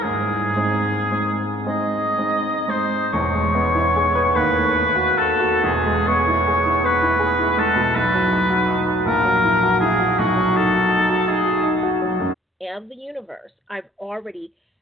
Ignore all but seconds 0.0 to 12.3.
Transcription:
0.03 grand piano G#2, oboe G#4
0.56 grand piano G#3 C4 D#4
1.11 grand piano G#3 C4 D#4
1.66 grand piano G#3 C4 D#4, oboe D#5
2.18 grand piano G#3 C4 D#4
2.68 grand piano G#3 C4 D#4, oboe C5
3.13 grand piano E1 E2, oboe C#5
3.34 grand piano G#3
3.55 grand piano B3
3.75 grand piano E4
3.96 grand piano G#4
4.15 grand piano B4
4.36 grand piano D#2, oboe B4
4.55 grand piano A3
4.76 grand piano B3
4.96 grand piano F#4
5.18 grand piano A4, oboe A4
5.40 grand piano F#4
5.63 grand piano E1 E2, oboe G#4
5.86 grand piano G#3
6.08 grand piano B3, oboe C#5
6.27 grand piano E4
6.47 grand piano G#4
6.66 grand piano E4
6.83 grand piano B3, oboe B4
7.02 grand piano E4
7.19 grand piano G#4
7.39 grand piano E4
7.57 grand piano G#3, oboe A4
7.76 grand piano B2
7.95 grand piano B1, oboe B4
8.14 grand piano F#3
8.32 grand piano D#4
8.50 grand piano F#4
8.68 grand piano D#4
8.87 grand piano F#4
9.06 grand piano A#1, oboe A#4
9.25 grand piano F#3
9.44 grand piano E4
9.63 grand piano F#4
9.80 grand piano E4, oboe G#4
9.99 grand piano F#4
10.19 grand piano B1, oboe F#4
10.36 grand piano F#3
10.55 grand piano D#4, oboe A4
10.74 grand piano F#4
10.90 grand piano D#4
11.10 grand piano F#4
11.28 grand piano D#4, oboe G#4
11.45 grand piano F#4
11.63 grand piano D#4
11.83 grand piano F#4
12.02 grand piano F#3
12.20 grand piano F#2

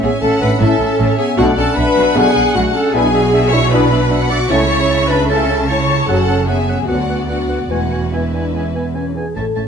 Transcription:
Already playing: bassoon C#4, violin section C#5, oboe E5
0.03 double bass section A1, cello section A2, clarinet B3, viola section G#4, violin section G#5, flute section G#5
0.21 double bass section A1, cello section A2, clarinet C#4, viola section A4, violin section F#5 A5, flute section A5
0.41 double bass section A1, cello section A2, clarinet D4, viola section B4, violin section B5, flute section B5
0.61 double bass section A1, cello section A2, trombone section E3 A3, clarinet C#4, french horn section C#4 E4, viola section A4, violin section E5 A5, flute section A5
0.80 double bass section A1, cello section A2
0.99 double bass section A1, cello section A2, violin section C#5
1.18 clarinet B3, viola section G#4, violin section G#5, flute section G#5
1.37 double bass section B1, cello section B2, trombone section B2 A3, clarinet A3, bassoon D4, french horn section D4 F#4, viola section F#4, violin section D5 F#5, flute section F#5, oboe F#5
1.57 double bass section B1, cello section B2, clarinet C#4, viola section A4, flute section A5, violin section A5
1.76 double bass section B1, cello section B2, clarinet D4, viola section B4, violin section E5 B5, flute section B5
1.96 double bass section B1, cello section B2
2.15 double bass section B1, cello section B2, trombone section B2 A3, clarinet B3, french horn section D4 F#4, viola section G#4, violin section F#5 G#5, flute section G#5
2.35 double bass section B1, cello section B2
2.54 double bass section B1, cello section B2, clarinet A3, viola section F#4, flute section F#5, violin section F#5
2.74 clarinet C#4, viola section A4, violin section A5, flute section A5
2.94 double bass section B1, cello section B2, trombone section B2 B3, clarinet B3, bassoon D4, french horn section D4 E4, viola section G#4, oboe E5, violin section G#5, flute section G#5
3.14 bassoon D4, oboe E5
3.33 bassoon D4, violin section E5, oboe E5
3.52 bassoon D4, clarinet E4, viola section C#5, oboe E5, flute section C#6, violin section C#6
3.71 trombone section B2 B3, clarinet D4, bassoon D4, french horn section D4 E4, viola section B4, violin section D5 B5, oboe E5, flute section B5
3.92 bassoon D4, oboe E5
4.11 bassoon D4, oboe E5, violin section F#5
4.30 bassoon D4, clarinet F#4, viola section D5, oboe E5, flute section D6, violin section D6
4.50 double bass section C#2, trombone section C#3 A3, cello section C#3, bassoon C#4, french horn section C#4 E4, clarinet E4, viola section C#5, violin section E5 C#6, oboe A5, flute section C#6
4.71 bassoon C#4, oboe A5
4.90 bassoon C#4, oboe A5
5.09 bassoon C#4, clarinet D4, viola section B4, oboe A5, violin section B5, flute section B5
5.29 trombone section C#3 A3, bassoon C#4, french horn section C#4 E4, clarinet C#4, viola section A4, flute section A5, violin section A5, oboe A5
5.48 bassoon C#4, oboe A5
5.69 bassoon C#4, clarinet E4, viola section C#5, oboe A5, violin section A5 C#6, flute section C#6
5.89 bassoon C#4, oboe A5
6.08 double bass section F#1, cello section F#2, trombone section C#3 F#3, clarinet C#4, bassoon C#4, french horn section C#4 F#4, viola section A4, oboe F#5, violin section F#5 A5, flute section A5
6.28 bassoon C#4, oboe F#5
6.48 clarinet B3, bassoon C#4, viola section G#4, violin section E5 G#5, oboe F#5, flute section G#5
6.69 bassoon C#4, oboe F#5
6.88 cello section D2, double bass section D2, trombone section D3 F#3, clarinet B3, bassoon B3, french horn section B3 F#4, viola section F#4, violin section D5 F#5, oboe F#5, flute section F#5
7.09 bassoon B3, oboe F#5
7.28 bassoon B3, clarinet B3, viola section F#4, oboe F#5, violin section F#5, flute section F#5
7.49 bassoon B3, oboe F#5
7.70 double bass section E1, cello section E2, trombone section E3 G#3, clarinet A3, bassoon B3, french horn section B3 B4, viola section F#4, violin section B4 F#5, flute section F#5, oboe G#5
7.92 bassoon B3, oboe G#5
8.12 clarinet G#3, french horn section B3, bassoon B3, viola section E4, violin section E5, flute section E5, oboe G#5
8.33 bassoon B3, french horn section D4, oboe G#5
8.54 trombone section E3 G#3, bassoon B3, french horn section C#4, oboe G#5
8.74 bassoon B3, french horn section B3, oboe G#5
8.95 bassoon B3, french horn section C#4, oboe G#5
9.15 bassoon B3, french horn section D4 G#4, oboe G#5
9.36 double bass section A1, cello section A2, timpani A2, viola section C#4, french horn section A4, clarinet C#5, violin section E5 A5, oboe A5
9.56 double bass section A1, cello section A2, viola section C#4, clarinet C#5, violin section E5 A5, oboe A5

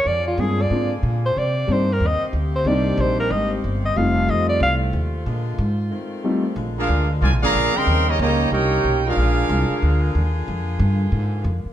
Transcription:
0.03 upright bass F2, saxophone section D3 A#3 F4 G#4
0.08 alto saxophone D5
0.28 alto saxophone F4
0.38 upright bass G2, grand piano G#3 A#3 C4 D4 F4, alto saxophone G#4
0.62 alto saxophone D5
0.70 upright bass G#2, grand piano G#3 A#3 C4 D4 F4
1.03 upright bass A#2
1.26 alto saxophone C5
1.36 upright bass C3, saxophone section C3 C4 G4, alto saxophone D5
1.67 upright bass G2, grand piano G3 A#3 C4 D4 D#4
1.72 alto saxophone C5
1.93 alto saxophone A#4
2.00 upright bass D#2
2.07 alto saxophone D#5
2.22 muted upright bass stroke
2.33 upright bass D2
2.56 alto saxophone C5
2.65 upright bass C2, grand piano G3 A#3 C4 D4 D#4, alto saxophone D5
2.98 upright bass A#1, alto saxophone C5
3.20 alto saxophone A#4
3.31 upright bass G#1, alto saxophone D#5
3.64 upright bass G1
3.85 alto saxophone D#5
3.94 upright bass F1, grand piano G3 A3 C4 D#4 F4, saxophone section A3 C4 F4, alto saxophone F5
4.28 upright bass F2, alto saxophone D#5
4.49 alto saxophone D5
4.60 upright bass C2, alto saxophone F5
4.93 upright bass D#2
5.26 upright bass A#2, saxophone section D3 G#3 A#3
5.58 upright bass G#2
5.90 saxophone section D#3 A3 C4
6.24 grand piano G3 A3 C4 D#4 F4
6.56 upright bass A#1, saxophone section D3 G#3 A#3 F4
6.78 trombone section G#3 D4 F4, trumpet section D4 G#4 A#4 F5
6.89 upright bass D2
7.21 upright bass C2, trombone section D3 F3 G#3, trumpet section F4 A#4 D5 G#5
7.33 upright bass A#1
7.42 upright bass G#1, trombone section D3 F3 A#3, trumpet section G#4 D5 F5 A#5
7.55 upright bass A#1
7.75 trombone section C#3 G3 C4, trumpet section A#4 D#5 G5 C6, muted upright bass stroke
7.86 upright bass D#2, saxophone section G3 C#4 D#4
8.07 trombone section C#3 G3 A#3, trumpet section G4 C#5 D#5 A#5
8.19 upright bass C#2, trombone section C#3 G3 A#3, trumpet section G4 C#5 D#5 A#5
8.51 upright bass C2, trombone section A#3 C#4 G4, trumpet section D#4 A#4 C#5 G5
8.84 upright bass B1
9.06 trombone section G#3 D4 F4, trumpet section D4 G#4 A#4 F5
9.17 upright bass A#1, saxophone section D3 F4 G#4
9.49 upright bass C2
9.70 muted upright bass stroke
9.82 upright bass D2
10.15 upright bass D#2
10.48 upright bass F2
10.79 upright bass G2
11.12 upright bass G#2
11.44 upright bass F2
11.65 muted upright bass stroke

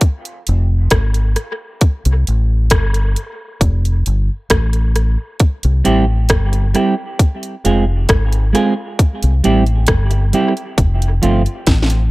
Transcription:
0.01 kick, closed hi-hat
0.25 closed hi-hat
0.47 fingered electric bass F1, closed hi-hat
0.90 fingered electric bass G#1, kick, cross-stick, closed hi-hat
1.14 closed hi-hat
1.36 cross-stick, closed hi-hat
1.81 kick, closed hi-hat
2.05 fingered electric bass C2, closed hi-hat
2.27 fingered electric bass A1, closed hi-hat
2.70 fingered electric bass G1, kick, cross-stick, closed hi-hat
2.94 closed hi-hat
3.16 closed hi-hat
3.61 fingered electric bass F1, kick, closed hi-hat
3.85 closed hi-hat
4.06 fingered electric bass G1, closed hi-hat
4.50 fingered electric bass A1, kick, cross-stick, closed hi-hat
4.73 closed hi-hat
4.96 cross-stick, closed hi-hat
5.40 kick, closed hi-hat
5.63 fingered electric bass C2, closed hi-hat
5.85 fingered electric bass A1, clean electric guitar G3 C4 E4 G4, closed hi-hat
6.29 fingered electric bass G1, kick, cross-stick, closed hi-hat
6.52 muted clean electric guitar stroke, closed hi-hat
6.74 clean electric guitar G3 C4 E4 G4, cross-stick, closed hi-hat
7.19 kick, closed hi-hat
7.43 closed hi-hat
7.65 fingered electric bass F1, clean electric guitar G#3 C4 F4 G#4, closed hi-hat
8.09 fingered electric bass G#1, kick, cross-stick, closed hi-hat
8.32 closed hi-hat
8.53 clean electric guitar G#3 C4 F4 G#4, cross-stick, closed hi-hat
8.99 kick, closed hi-hat
9.23 fingered electric bass C2, closed hi-hat
9.44 fingered electric bass A1, clean electric guitar G3 C4 E4 G4, closed hi-hat
9.66 closed hi-hat
9.87 fingered electric bass G1, kick, cross-stick, closed hi-hat
10.11 muted clean electric guitar stroke, closed hi-hat
10.33 clean electric guitar G3 C4 E4 G4, closed hi-hat
10.57 closed hi-hat
10.78 fingered electric bass F1, kick, closed hi-hat
11.02 closed hi-hat
11.22 fingered electric bass G1, clean electric guitar F3 A3 C4 F4, closed hi-hat
11.46 closed hi-hat
11.67 fingered electric bass A1, kick, snare, closed hi-hat
11.83 snare
11.90 closed hi-hat

